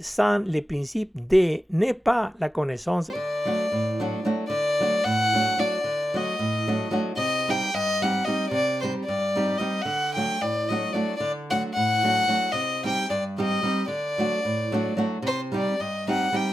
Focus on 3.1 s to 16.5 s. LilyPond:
<<
  \new Staff \with { instrumentName = "Violin" } { \time 5/8 \tempo 4 = 112 d''2 r8 | d''4 fis''4 d''8~ | d''8 ees''4. r8 | ees''8 g''8 ees''8 fis''8 ees''8 |
d''8 c''8 d''4 ees''8 | fis''8 g''8 d''8 ees''8 d''8 | d''8 fis''8 fis''4. | ees''8 g''8 d''8 ees''4 |
d''2 r8 | c''8 d''8 ees''8 fis''8 g''8 | }
  \new Staff \with { instrumentName = "Nylon-string guitar" } { \time 5/8 << { r8 <fis a d' fis'>8 r8 <fis a d' fis'>8 <fis a d' fis'>8 | r8 <fis a d' fis'>8 r8 <fis a d' fis'>8 <fis a d' fis'>8 | r8 <fis a d' fis'>8 r8 <fis a d' fis'>8 <fis a d' fis'>8 | r8 <g c' ees' g'>8 r8 <g c' ees' g'>8 <g c' ees' g'>8 |
r8 <g c' ees' g'>8 r8 <g c' ees' g'>8 <g c' ees' g'>8 | r8 <fis a d' fis'>8 r8 <fis a d' fis'>8 <fis a d' fis'>8 | r8 <fis a d' fis'>8 r8 <fis a d' fis'>8 <fis a d' fis'>8 | r8 <g c' ees' g'>8 r8 <g c' ees' g'>8 <g c' ees' g'>8 |
r8 <fis a d' fis'>8 r8 <fis a d' fis'>8 <fis a d' fis'>8 | r8 <g c' ees' g'>8 r8 <g c' ees' g'>8 <g c' ees' g'>8 | } \\ { d4 a,4 r8 | d4 a,4 r8 | d4 a,4 r8 | c4 g,4 r8 |
c4 g,4 r8 | d4 a,4 r8 | d4 a,4 r8 | c4 g,4 r8 |
d4 a,4 r8 | c4 g,4 r8 | } >> }
>>